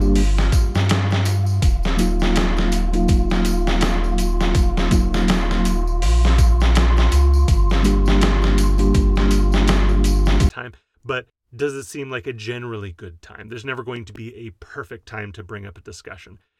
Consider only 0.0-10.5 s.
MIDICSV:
0, 0, Header, 1, 5, 480
1, 0, Start_track
1, 0, Tempo, 731707
1, 1069, Time_signature, 4, 2, 24, 8
1, 6881, End_track
2, 0, Start_track
2, 0, Title_t, "Synth texture"
2, 0, Program_c, 0, 99
2, 0, Note_on_c, 0, 65, 74
2, 6881, Note_off_c, 0, 65, 0
2, 6881, End_track
3, 0, Start_track
3, 0, Title_t, "Tine electric piano"
3, 0, Program_c, 1, 4
3, 1, Note_on_c, 1, 55, 67
3, 3, Note_on_c, 1, 58, 60
3, 5, Note_on_c, 1, 62, 62
3, 8, Note_on_c, 1, 67, 75
3, 130, Note_off_c, 1, 55, 0
3, 131, Note_off_c, 1, 58, 0
3, 132, Note_off_c, 1, 62, 0
3, 134, Note_off_c, 1, 67, 0
3, 1291, Note_on_c, 1, 54, 67
3, 1298, Note_on_c, 1, 58, 63
3, 1304, Note_on_c, 1, 63, 63
3, 1311, Note_on_c, 1, 65, 78
3, 1885, Note_off_c, 1, 54, 0
3, 1888, Note_off_c, 1, 58, 0
3, 1891, Note_off_c, 1, 63, 0
3, 1895, Note_off_c, 1, 65, 0
3, 1915, Note_on_c, 1, 54, 65
3, 1921, Note_on_c, 1, 58, 62
3, 1928, Note_on_c, 1, 63, 63
3, 1936, Note_on_c, 1, 65, 77
3, 3198, Note_off_c, 1, 54, 0
3, 3201, Note_off_c, 1, 58, 0
3, 3204, Note_off_c, 1, 63, 0
3, 3208, Note_off_c, 1, 65, 0
3, 3214, Note_on_c, 1, 54, 77
3, 3221, Note_on_c, 1, 58, 72
3, 3227, Note_on_c, 1, 63, 68
3, 3234, Note_on_c, 1, 65, 83
3, 3806, Note_off_c, 1, 54, 0
3, 3810, Note_off_c, 1, 58, 0
3, 3813, Note_off_c, 1, 63, 0
3, 3817, Note_off_c, 1, 65, 0
3, 5132, Note_on_c, 1, 55, 67
3, 5138, Note_on_c, 1, 58, 63
3, 5147, Note_on_c, 1, 62, 62
3, 5153, Note_on_c, 1, 67, 77
3, 5726, Note_off_c, 1, 55, 0
3, 5728, Note_off_c, 1, 58, 0
3, 5733, Note_off_c, 1, 62, 0
3, 5736, Note_off_c, 1, 67, 0
3, 5753, Note_on_c, 1, 55, 64
3, 5760, Note_on_c, 1, 58, 65
3, 5768, Note_on_c, 1, 62, 63
3, 5773, Note_on_c, 1, 67, 74
3, 6881, Note_off_c, 1, 55, 0
3, 6881, Note_off_c, 1, 58, 0
3, 6881, Note_off_c, 1, 62, 0
3, 6881, Note_off_c, 1, 67, 0
3, 6881, End_track
4, 0, Start_track
4, 0, Title_t, "Sub bass"
4, 0, Program_c, 2, 38
4, 0, Note_on_c, 2, 31, 93
4, 326, Note_off_c, 2, 31, 0
4, 486, Note_on_c, 2, 43, 75
4, 1048, Note_off_c, 2, 43, 0
4, 1064, Note_on_c, 2, 27, 93
4, 2007, Note_off_c, 2, 27, 0
4, 2026, Note_on_c, 2, 27, 81
4, 2968, Note_off_c, 2, 27, 0
4, 2983, Note_on_c, 2, 27, 91
4, 3201, Note_off_c, 2, 27, 0
4, 3224, Note_on_c, 2, 27, 94
4, 3943, Note_on_c, 2, 34, 88
4, 3953, Note_off_c, 2, 27, 0
4, 4646, Note_off_c, 2, 34, 0
4, 4665, Note_on_c, 2, 37, 70
4, 4882, Note_off_c, 2, 37, 0
4, 4906, Note_on_c, 2, 31, 92
4, 5848, Note_off_c, 2, 31, 0
4, 5867, Note_on_c, 2, 31, 83
4, 6808, Note_off_c, 2, 31, 0
4, 6826, Note_on_c, 2, 31, 86
4, 6881, Note_off_c, 2, 31, 0
4, 6881, End_track
5, 0, Start_track
5, 0, Title_t, "Drums"
5, 9, Note_on_c, 9, 54, 34
5, 74, Note_off_c, 9, 54, 0
5, 102, Note_on_c, 9, 46, 65
5, 102, Note_on_c, 9, 54, 43
5, 167, Note_off_c, 9, 46, 0
5, 168, Note_off_c, 9, 54, 0
5, 244, Note_on_c, 9, 54, 24
5, 252, Note_on_c, 9, 38, 44
5, 310, Note_off_c, 9, 54, 0
5, 318, Note_off_c, 9, 38, 0
5, 343, Note_on_c, 9, 42, 61
5, 344, Note_on_c, 9, 36, 82
5, 348, Note_on_c, 9, 54, 83
5, 409, Note_off_c, 9, 36, 0
5, 409, Note_off_c, 9, 42, 0
5, 414, Note_off_c, 9, 54, 0
5, 490, Note_on_c, 9, 54, 37
5, 495, Note_on_c, 9, 38, 37
5, 555, Note_off_c, 9, 54, 0
5, 561, Note_off_c, 9, 38, 0
5, 586, Note_on_c, 9, 42, 75
5, 586, Note_on_c, 9, 54, 50
5, 596, Note_on_c, 9, 38, 96
5, 651, Note_off_c, 9, 54, 0
5, 652, Note_off_c, 9, 42, 0
5, 662, Note_off_c, 9, 38, 0
5, 724, Note_on_c, 9, 54, 21
5, 737, Note_on_c, 9, 38, 40
5, 790, Note_off_c, 9, 54, 0
5, 802, Note_off_c, 9, 38, 0
5, 822, Note_on_c, 9, 54, 90
5, 826, Note_on_c, 9, 42, 64
5, 888, Note_off_c, 9, 54, 0
5, 892, Note_off_c, 9, 42, 0
5, 960, Note_on_c, 9, 54, 38
5, 1026, Note_off_c, 9, 54, 0
5, 1064, Note_on_c, 9, 36, 91
5, 1065, Note_on_c, 9, 42, 77
5, 1066, Note_on_c, 9, 54, 51
5, 1129, Note_off_c, 9, 36, 0
5, 1130, Note_off_c, 9, 42, 0
5, 1132, Note_off_c, 9, 54, 0
5, 1201, Note_on_c, 9, 54, 23
5, 1215, Note_on_c, 9, 38, 38
5, 1267, Note_off_c, 9, 54, 0
5, 1280, Note_off_c, 9, 38, 0
5, 1302, Note_on_c, 9, 54, 87
5, 1306, Note_on_c, 9, 42, 57
5, 1368, Note_off_c, 9, 54, 0
5, 1371, Note_off_c, 9, 42, 0
5, 1440, Note_on_c, 9, 54, 30
5, 1455, Note_on_c, 9, 38, 39
5, 1506, Note_off_c, 9, 54, 0
5, 1521, Note_off_c, 9, 38, 0
5, 1545, Note_on_c, 9, 54, 41
5, 1546, Note_on_c, 9, 42, 82
5, 1556, Note_on_c, 9, 38, 101
5, 1611, Note_off_c, 9, 54, 0
5, 1612, Note_off_c, 9, 42, 0
5, 1622, Note_off_c, 9, 38, 0
5, 1684, Note_on_c, 9, 54, 22
5, 1696, Note_on_c, 9, 38, 44
5, 1750, Note_off_c, 9, 54, 0
5, 1761, Note_off_c, 9, 38, 0
5, 1783, Note_on_c, 9, 54, 82
5, 1788, Note_on_c, 9, 42, 62
5, 1849, Note_off_c, 9, 54, 0
5, 1853, Note_off_c, 9, 42, 0
5, 1924, Note_on_c, 9, 54, 38
5, 1926, Note_on_c, 9, 42, 38
5, 1989, Note_off_c, 9, 54, 0
5, 1992, Note_off_c, 9, 42, 0
5, 2022, Note_on_c, 9, 54, 48
5, 2025, Note_on_c, 9, 36, 96
5, 2027, Note_on_c, 9, 42, 71
5, 2087, Note_off_c, 9, 54, 0
5, 2090, Note_off_c, 9, 36, 0
5, 2093, Note_off_c, 9, 42, 0
5, 2165, Note_on_c, 9, 54, 22
5, 2174, Note_on_c, 9, 38, 43
5, 2230, Note_off_c, 9, 54, 0
5, 2239, Note_off_c, 9, 38, 0
5, 2261, Note_on_c, 9, 42, 57
5, 2267, Note_on_c, 9, 54, 86
5, 2327, Note_off_c, 9, 42, 0
5, 2333, Note_off_c, 9, 54, 0
5, 2407, Note_on_c, 9, 54, 31
5, 2409, Note_on_c, 9, 38, 41
5, 2472, Note_off_c, 9, 54, 0
5, 2475, Note_off_c, 9, 38, 0
5, 2499, Note_on_c, 9, 42, 73
5, 2508, Note_on_c, 9, 54, 50
5, 2509, Note_on_c, 9, 38, 92
5, 2565, Note_off_c, 9, 42, 0
5, 2574, Note_off_c, 9, 54, 0
5, 2575, Note_off_c, 9, 38, 0
5, 2649, Note_on_c, 9, 54, 24
5, 2715, Note_off_c, 9, 54, 0
5, 2743, Note_on_c, 9, 42, 60
5, 2751, Note_on_c, 9, 54, 88
5, 2809, Note_off_c, 9, 42, 0
5, 2817, Note_off_c, 9, 54, 0
5, 2890, Note_on_c, 9, 38, 36
5, 2890, Note_on_c, 9, 54, 37
5, 2956, Note_off_c, 9, 38, 0
5, 2956, Note_off_c, 9, 54, 0
5, 2983, Note_on_c, 9, 36, 87
5, 2983, Note_on_c, 9, 42, 72
5, 2989, Note_on_c, 9, 54, 52
5, 3048, Note_off_c, 9, 42, 0
5, 3049, Note_off_c, 9, 36, 0
5, 3054, Note_off_c, 9, 54, 0
5, 3130, Note_on_c, 9, 54, 25
5, 3131, Note_on_c, 9, 38, 37
5, 3196, Note_off_c, 9, 54, 0
5, 3197, Note_off_c, 9, 38, 0
5, 3221, Note_on_c, 9, 42, 63
5, 3224, Note_on_c, 9, 36, 80
5, 3228, Note_on_c, 9, 54, 82
5, 3287, Note_off_c, 9, 42, 0
5, 3289, Note_off_c, 9, 36, 0
5, 3293, Note_off_c, 9, 54, 0
5, 3371, Note_on_c, 9, 54, 36
5, 3374, Note_on_c, 9, 38, 47
5, 3437, Note_off_c, 9, 54, 0
5, 3439, Note_off_c, 9, 38, 0
5, 3465, Note_on_c, 9, 42, 76
5, 3474, Note_on_c, 9, 54, 44
5, 3475, Note_on_c, 9, 38, 107
5, 3531, Note_off_c, 9, 42, 0
5, 3540, Note_off_c, 9, 54, 0
5, 3541, Note_off_c, 9, 38, 0
5, 3613, Note_on_c, 9, 54, 21
5, 3615, Note_on_c, 9, 38, 44
5, 3679, Note_off_c, 9, 54, 0
5, 3680, Note_off_c, 9, 38, 0
5, 3707, Note_on_c, 9, 54, 85
5, 3708, Note_on_c, 9, 42, 63
5, 3773, Note_off_c, 9, 54, 0
5, 3774, Note_off_c, 9, 42, 0
5, 3853, Note_on_c, 9, 54, 39
5, 3919, Note_off_c, 9, 54, 0
5, 3950, Note_on_c, 9, 46, 66
5, 3955, Note_on_c, 9, 54, 45
5, 4015, Note_off_c, 9, 46, 0
5, 4020, Note_off_c, 9, 54, 0
5, 4088, Note_on_c, 9, 54, 23
5, 4099, Note_on_c, 9, 38, 41
5, 4153, Note_off_c, 9, 54, 0
5, 4165, Note_off_c, 9, 38, 0
5, 4187, Note_on_c, 9, 36, 81
5, 4188, Note_on_c, 9, 42, 59
5, 4189, Note_on_c, 9, 54, 78
5, 4253, Note_off_c, 9, 36, 0
5, 4254, Note_off_c, 9, 42, 0
5, 4255, Note_off_c, 9, 54, 0
5, 4331, Note_on_c, 9, 54, 36
5, 4340, Note_on_c, 9, 38, 39
5, 4397, Note_off_c, 9, 54, 0
5, 4406, Note_off_c, 9, 38, 0
5, 4430, Note_on_c, 9, 42, 72
5, 4432, Note_on_c, 9, 54, 45
5, 4440, Note_on_c, 9, 38, 94
5, 4496, Note_off_c, 9, 42, 0
5, 4498, Note_off_c, 9, 54, 0
5, 4506, Note_off_c, 9, 38, 0
5, 4570, Note_on_c, 9, 54, 22
5, 4580, Note_on_c, 9, 38, 40
5, 4636, Note_off_c, 9, 54, 0
5, 4645, Note_off_c, 9, 38, 0
5, 4669, Note_on_c, 9, 54, 71
5, 4671, Note_on_c, 9, 42, 60
5, 4734, Note_off_c, 9, 54, 0
5, 4737, Note_off_c, 9, 42, 0
5, 4811, Note_on_c, 9, 54, 41
5, 4877, Note_off_c, 9, 54, 0
5, 4907, Note_on_c, 9, 36, 92
5, 4907, Note_on_c, 9, 54, 45
5, 4908, Note_on_c, 9, 42, 69
5, 4972, Note_off_c, 9, 36, 0
5, 4972, Note_off_c, 9, 54, 0
5, 4974, Note_off_c, 9, 42, 0
5, 5049, Note_on_c, 9, 54, 22
5, 5059, Note_on_c, 9, 38, 40
5, 5114, Note_off_c, 9, 54, 0
5, 5125, Note_off_c, 9, 38, 0
5, 5145, Note_on_c, 9, 54, 79
5, 5149, Note_on_c, 9, 42, 60
5, 5211, Note_off_c, 9, 54, 0
5, 5215, Note_off_c, 9, 42, 0
5, 5285, Note_on_c, 9, 54, 32
5, 5299, Note_on_c, 9, 38, 39
5, 5350, Note_off_c, 9, 54, 0
5, 5365, Note_off_c, 9, 38, 0
5, 5388, Note_on_c, 9, 42, 79
5, 5390, Note_on_c, 9, 54, 42
5, 5398, Note_on_c, 9, 38, 101
5, 5454, Note_off_c, 9, 42, 0
5, 5455, Note_off_c, 9, 54, 0
5, 5464, Note_off_c, 9, 38, 0
5, 5523, Note_on_c, 9, 54, 21
5, 5536, Note_on_c, 9, 38, 44
5, 5588, Note_off_c, 9, 54, 0
5, 5602, Note_off_c, 9, 38, 0
5, 5628, Note_on_c, 9, 42, 62
5, 5630, Note_on_c, 9, 54, 88
5, 5694, Note_off_c, 9, 42, 0
5, 5695, Note_off_c, 9, 54, 0
5, 5760, Note_on_c, 9, 54, 36
5, 5767, Note_on_c, 9, 42, 39
5, 5826, Note_off_c, 9, 54, 0
5, 5833, Note_off_c, 9, 42, 0
5, 5866, Note_on_c, 9, 54, 47
5, 5867, Note_on_c, 9, 36, 95
5, 5869, Note_on_c, 9, 42, 76
5, 5932, Note_off_c, 9, 54, 0
5, 5933, Note_off_c, 9, 36, 0
5, 5935, Note_off_c, 9, 42, 0
5, 6006, Note_on_c, 9, 54, 21
5, 6017, Note_on_c, 9, 38, 44
5, 6071, Note_off_c, 9, 54, 0
5, 6083, Note_off_c, 9, 38, 0
5, 6105, Note_on_c, 9, 54, 79
5, 6107, Note_on_c, 9, 42, 58
5, 6170, Note_off_c, 9, 54, 0
5, 6172, Note_off_c, 9, 42, 0
5, 6245, Note_on_c, 9, 54, 38
5, 6257, Note_on_c, 9, 38, 42
5, 6311, Note_off_c, 9, 54, 0
5, 6323, Note_off_c, 9, 38, 0
5, 6347, Note_on_c, 9, 42, 72
5, 6350, Note_on_c, 9, 54, 50
5, 6357, Note_on_c, 9, 38, 98
5, 6413, Note_off_c, 9, 42, 0
5, 6416, Note_off_c, 9, 54, 0
5, 6422, Note_off_c, 9, 38, 0
5, 6487, Note_on_c, 9, 54, 23
5, 6552, Note_off_c, 9, 54, 0
5, 6587, Note_on_c, 9, 42, 60
5, 6594, Note_on_c, 9, 54, 84
5, 6652, Note_off_c, 9, 42, 0
5, 6660, Note_off_c, 9, 54, 0
5, 6727, Note_on_c, 9, 54, 38
5, 6737, Note_on_c, 9, 38, 36
5, 6793, Note_off_c, 9, 54, 0
5, 6802, Note_off_c, 9, 38, 0
5, 6823, Note_on_c, 9, 42, 73
5, 6827, Note_on_c, 9, 36, 92
5, 6829, Note_on_c, 9, 54, 48
5, 6881, Note_off_c, 9, 36, 0
5, 6881, Note_off_c, 9, 42, 0
5, 6881, Note_off_c, 9, 54, 0
5, 6881, End_track
0, 0, End_of_file